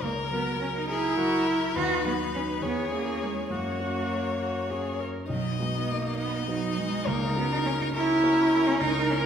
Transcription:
0.02 grand piano C#2, cello A#3, violin A#4, viola A#4
0.31 grand piano F#3 F#4 A#4, cello B3
0.61 cello C#4
0.76 cello D#4
0.88 cello E4, viola G#4, violin A#4
1.17 grand piano F#3 F#4 A#4, viola F#4
1.47 viola E4
1.75 grand piano D#2, viola D#4, cello F#4, violin B4
2.04 grand piano F#3 F#4 B4, cello B3
2.35 cello C#4
2.62 grand piano E2, cello B3, viola G#4, violin C#5
2.91 cello A#3, grand piano C#4 E4 G#4
3.23 cello G#3
3.50 grand piano F#2, cello A#3, viola F#4, violin C#5
3.80 grand piano C#4 F#4
4.40 viola F#4
4.69 grand piano C#4 F#4, viola G#4
4.99 viola A#4
5.29 grand piano B1, cello F#3, viola D#4, violin D#5
5.59 cello G#3, grand piano B3 D#4 F#4
5.75 cello B3
5.90 cello A#3
6.18 cello B3, violin D#5
6.47 cello F#3, grand piano B3 D#4 F#4
6.78 cello G#3
7.06 grand piano C#2, cello A#3, violin A#4
7.35 grand piano A#3 C#4 F#4, cello B3
7.52 cello D#4
7.65 cello C#4
7.81 cello D#4
7.94 viola C#4, cello E4, violin A#4
8.23 grand piano A#3 C#4 F#4
8.67 cello C#4
8.80 grand piano C#2, cello D#4, violin A#4, viola A#4
9.10 grand piano A#3 E4 A#4, cello C#4

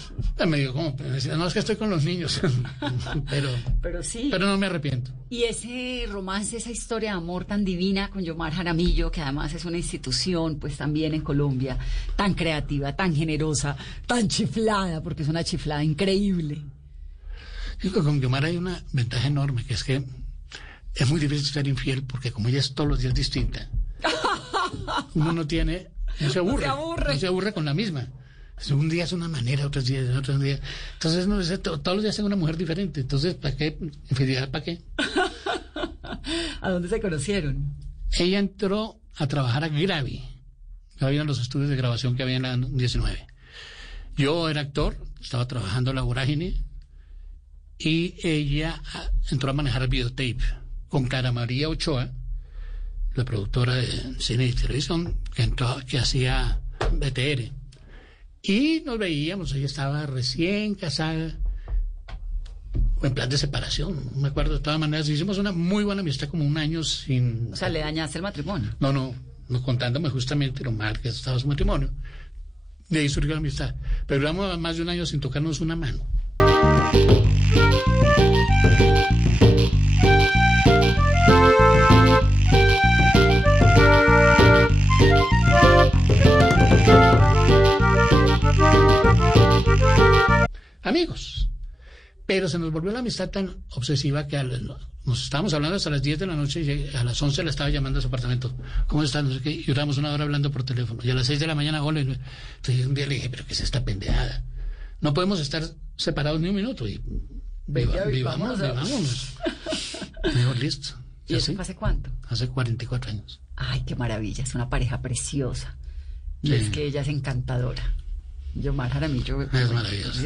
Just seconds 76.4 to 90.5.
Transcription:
Already playing: trumpet A#3, nylon-string guitar D4 G4 A#4, accordion D#4 G4
76.47 short guiro
76.62 fingered electric bass D2, long guiro
76.78 high conga
76.93 fingered electric bass G1, nylon-string guitar D4 G4 A#4, short guiro
77.09 low conga, short guiro
77.24 fingered electric bass G1, long guiro
77.52 nylon-string guitar D4 G4, accordion A4, high conga, short guiro
77.56 nylon-string guitar A#4, accordion A#4
77.71 accordion C5, short guiro
77.86 fingered electric bass A#1, long guiro
78.02 accordion D5, high conga
78.17 fingered electric bass A#1, nylon-string guitar D4 G4 A#4, accordion G5, high conga, short guiro
78.33 accordion A#5, short guiro
78.48 fingered electric bass G1, accordion G5, long guiro
78.64 low conga
78.79 nylon-string guitar D4 G4 A#4, high conga, short guiro
78.95 short guiro
79.10 fingered electric bass A#1, long guiro
79.26 high conga
79.41 fingered electric bass A#1, nylon-string guitar D4 G4 A#4, high conga, low conga, short guiro
79.57 short guiro
79.72 fingered electric bass G1, long guiro
80.00 nylon-string guitar D4 G4 A#4, accordion F#5, high conga
80.04 accordion G5, short guiro
80.19 short guiro
80.35 fingered electric bass A#1, long guiro
80.65 fingered electric bass A#1, nylon-string guitar D4 G4 A#4, accordion F5, high conga, short guiro
80.81 accordion G5, short guiro
80.97 fingered electric bass F1, accordion D5, long guiro
81.13 accordion F5
81.27 nylon-string guitar C4 F4 A4, accordion A4 C5, high conga, short guiro
81.44 short guiro
81.59 fingered electric bass A1, long guiro
81.75 high conga
81.90 fingered electric bass A1, nylon-string guitar C4 F4 A4, high conga, low conga, short guiro
82.06 short guiro
82.21 fingered electric bass G1, long guiro
82.48 accordion F#5
82.52 nylon-string guitar D4 G4 A#4, accordion G5, high conga, short guiro
82.68 short guiro
82.83 fingered electric bass A#1, long guiro
82.99 high conga
83.14 fingered electric bass A#1, nylon-string guitar D4 G4 A#4, accordion F5, high conga, short guiro
83.29 accordion G5, short guiro
83.45 fingered electric bass G1, accordion D5, long guiro
83.60 accordion F5, low conga
83.75 accordion D4 A#4, nylon-string guitar D4 G4 A#4, high conga, short guiro
83.92 short guiro
84.07 fingered electric bass A#1, long guiro
84.38 fingered electric bass A#1, nylon-string guitar D4 G4 A#4, high conga, low conga, short guiro
84.54 short guiro
84.70 fingered electric bass G1, long guiro
84.90 accordion C6
84.99 nylon-string guitar D4 G4 A#4, accordion A#5, high conga, short guiro
85.11 accordion F5
85.16 short guiro
85.21 accordion C6
85.31 fingered electric bass A#1, accordion A#5, long guiro
85.42 accordion F5
85.47 high conga
85.52 accordion F4 D5
85.62 fingered electric bass G1, nylon-string guitar D4 G4 C5, high conga, short guiro
85.78 short guiro
85.93 fingered electric bass F1, long guiro
86.09 low conga
86.21 nylon-string guitar C4, accordion C#5, short guiro
86.25 nylon-string guitar F4 A4, accordion D5, high conga
86.40 accordion F5, high conga, short guiro
86.51 high conga
86.55 fingered electric bass A1, accordion G5, long guiro
86.60 low conga
86.71 low conga
86.86 fingered electric bass A1, nylon-string guitar C4 F4 A4, accordion A4 F5, short guiro
86.92 low conga
87.02 short guiro
87.13 low conga
87.17 fingered electric bass G1, accordion D4 G4, long guiro
87.33 accordion F4 A4
87.48 nylon-string guitar D4 G4 A#4, accordion D4 G4, high conga, short guiro
87.64 short guiro
87.79 fingered electric bass A#1, accordion G4 A#4, long guiro
87.95 accordion A#4 D5
88.11 fingered electric bass A#1, nylon-string guitar D4 G4 A#4, accordion G4 C5, high conga, short guiro
88.26 accordion G4 A#4, short guiro
88.42 fingered electric bass G1, accordion D4 A4, long guiro
88.58 accordion D#4 G4
88.72 nylon-string guitar D4 G4 A#4, high conga, short guiro
88.88 high conga, short guiro
89.03 fingered electric bass A#1, accordion G4 A#4, low conga, long guiro
89.19 accordion F4 A4
89.35 fingered electric bass A#1, nylon-string guitar D4 G4 A#4, accordion D4 G4, high conga, low conga, short guiro
89.50 short guiro
89.66 fingered electric bass G1, accordion G4 A#4, long guiro
89.81 accordion A4 C5
89.96 nylon-string guitar D4 G4 A4, accordion G4 A#4, high conga, short guiro
90.13 short guiro
90.27 fingered electric bass A#1, accordion A#4 D5, long guiro
90.43 accordion F5

